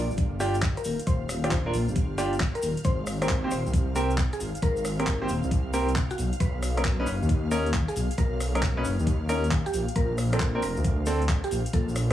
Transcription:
Already playing: D5 F5
0.11 G1, cabasa
0.17 kick, closed hi-hat, cabasa
0.40 D4 F4 G4, open hi-hat, cabasa
0.54 closed hi-hat, cabasa
0.62 kick, clap, closed hi-hat, cabasa
0.77 A#4, closed hi-hat, cabasa
0.84 D#1, open hi-hat, cabasa
0.99 closed hi-hat, cabasa
1.07 D#1 C5, kick, closed hi-hat, cabasa
1.29 cross-stick, open hi-hat, cabasa
1.44 D4 F4 G4, cross-stick, closed hi-hat, cabasa
1.51 C5, kick, clap, closed hi-hat, cabasa
1.66 D4 F4 A#4
1.74 A#1, open hi-hat, cabasa
1.88 G1, cabasa
1.96 kick, closed hi-hat, cabasa
2.18 D4 F4 G4, open hi-hat, cabasa
2.33 closed hi-hat, cabasa
2.40 kick, clap, closed hi-hat, cabasa
2.55 A#4, closed hi-hat, cabasa
2.62 D#1, open hi-hat, cabasa
2.77 closed hi-hat, cabasa
2.84 G#1 C5, kick, closed hi-hat, cabasa
3.07 cross-stick, open hi-hat, cabasa
3.22 C4 G4 A#4 C5, cross-stick, closed hi-hat, cabasa
3.29 kick, clap, closed hi-hat, cabasa
3.44 C4 G4 C5
3.51 D#1 C5, open hi-hat, cabasa
3.66 C2, cabasa
3.74 kick, closed hi-hat, cabasa
3.96 C4 G4 A#4, open hi-hat, cabasa
4.11 closed hi-hat, cabasa
4.18 kick, clap, closed hi-hat, cabasa
4.33 G#4, closed hi-hat, cabasa
4.40 G#1, open hi-hat, cabasa
4.55 closed hi-hat, cabasa
4.62 G#1 A#4, kick, closed hi-hat, cabasa
4.77 cabasa
4.85 cross-stick, open hi-hat, cabasa
4.99 C4 G4 A#4, cross-stick, closed hi-hat, cabasa
5.07 A#4, kick, clap, closed hi-hat, cabasa
5.22 C4 G4 C5
5.29 D#1, open hi-hat, cabasa
5.43 C2, cabasa
5.51 kick, closed hi-hat, cabasa
5.74 C4 G4 A#4, open hi-hat, cabasa
5.88 closed hi-hat, cabasa
5.96 kick, clap, closed hi-hat, cabasa
6.10 F#4, closed hi-hat, cabasa
6.18 B1, open hi-hat, cabasa
6.33 closed hi-hat, cabasa
6.40 B1 B4, kick, closed hi-hat, cabasa
6.63 cross-stick, open hi-hat, cabasa
6.77 C#4 D#4 A#4 B4, cross-stick, closed hi-hat, cabasa
6.85 kick, clap, closed hi-hat, cabasa
7.00 C#4 D#4 B4
7.06 F#1 B4, open hi-hat, cabasa
7.22 D#2, cabasa
7.29 kick, closed hi-hat, cabasa
7.51 C#4 D#4 A#4, open hi-hat, cabasa
7.66 closed hi-hat, cabasa
7.74 kick, clap, closed hi-hat, cabasa
7.88 G#4, closed hi-hat, cabasa
7.96 B1, open hi-hat, cabasa
8.11 closed hi-hat, cabasa
8.18 B1 A#4, kick, closed hi-hat, cabasa
8.40 cross-stick, open hi-hat, cabasa
8.55 C#4 D#4 A#4, cross-stick, closed hi-hat, cabasa
8.62 A#4, kick, clap, closed hi-hat, cabasa
8.77 C#4 D#4 B4
8.85 F#1, open hi-hat, cabasa
8.99 D#2, cabasa
9.07 kick, closed hi-hat, cabasa
9.29 C#4 D#4 A#4, open hi-hat, cabasa
9.44 closed hi-hat, cabasa
9.51 kick, clap, closed hi-hat, cabasa
9.66 G4, closed hi-hat, cabasa
9.74 A#1, open hi-hat, cabasa
9.88 closed hi-hat, cabasa
9.95 A#1 A#4, kick, closed hi-hat, cabasa
10.18 cross-stick, open hi-hat, cabasa
10.33 C4 D4 A4 A#4, cross-stick, closed hi-hat, cabasa
10.40 kick, clap, closed hi-hat, cabasa
10.55 C4 D4 A#4
10.62 F1 A#4, open hi-hat, cabasa
10.77 D2, cabasa
10.84 kick, closed hi-hat, cabasa
11.06 C4 D4 A4, open hi-hat, cabasa
11.22 closed hi-hat, cabasa
11.29 kick, clap, closed hi-hat, cabasa
11.44 G4, closed hi-hat, cabasa
11.51 A#1, open hi-hat, cabasa
11.66 closed hi-hat, cabasa
11.73 A#1 A4, kick, closed hi-hat, cabasa
11.89 cabasa
11.96 cross-stick, open hi-hat, cabasa

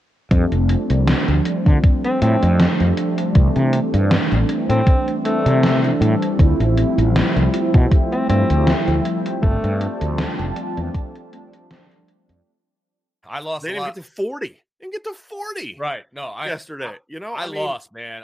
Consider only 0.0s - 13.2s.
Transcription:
0.30 F2 F3 G3 A3 C4 D4, kick, closed hi-hat
0.52 F1, closed hi-hat
0.69 closed hi-hat
0.90 C2, closed hi-hat
1.08 snare, closed hi-hat
1.28 D2, closed hi-hat
1.45 closed hi-hat
1.66 D3, kick, closed hi-hat
1.83 kick, closed hi-hat
2.04 C4, closed hi-hat
2.20 A2 F3 G3 A3 C4 D4, closed hi-hat
2.42 F2, closed hi-hat
2.59 snare, closed hi-hat
2.80 F2, closed hi-hat
2.97 closed hi-hat
3.18 closed hi-hat
3.35 C2 E3 G3 A3 C4 D4, kick, closed hi-hat
3.56 C3, closed hi-hat
3.73 closed hi-hat
3.94 G2, closed hi-hat
4.11 snare, closed hi-hat
4.32 A1, closed hi-hat
4.49 closed hi-hat
4.70 A2 C4, closed hi-hat
4.87 kick, closed hi-hat
5.08 closed hi-hat
5.24 E3 G3 A3 C4 D4, closed hi-hat
5.46 C3, closed hi-hat
5.63 snare, closed hi-hat
5.84 closed hi-hat
6.01 A2, closed hi-hat
6.22 closed hi-hat
6.37 D2 F3 G3 A3 C4 E4 C5 E5 G5, kick, closed hi-hat
6.60 A1, closed hi-hat
6.77 closed hi-hat
6.98 A1, closed hi-hat
7.16 snare, closed hi-hat
7.36 C2, closed hi-hat
7.53 closed hi-hat
7.74 B2, kick, closed hi-hat
7.91 kick, closed hi-hat
8.11 C4, closed hi-hat
8.28 G2 F3 G3 A3 C4 E4, closed hi-hat
8.50 D2, closed hi-hat
8.67 snare, closed hi-hat
8.88 D2, closed hi-hat
9.05 closed hi-hat
9.26 closed hi-hat
9.42 G1 F3 G3 A3 C4 D4 F4 A5, kick, closed hi-hat
9.64 G2, closed hi-hat
9.81 closed hi-hat
10.01 D2, closed hi-hat
10.19 snare, closed hi-hat
10.40 F1, closed hi-hat
10.57 closed hi-hat
10.78 E2, closed hi-hat
10.95 kick, closed hi-hat
11.16 closed hi-hat
11.31 F3 G3 A3 C4 D4, closed hi-hat
11.53 closed hi-hat
11.71 snare, closed hi-hat
11.91 closed hi-hat
12.08 closed hi-hat
12.29 F2, closed hi-hat

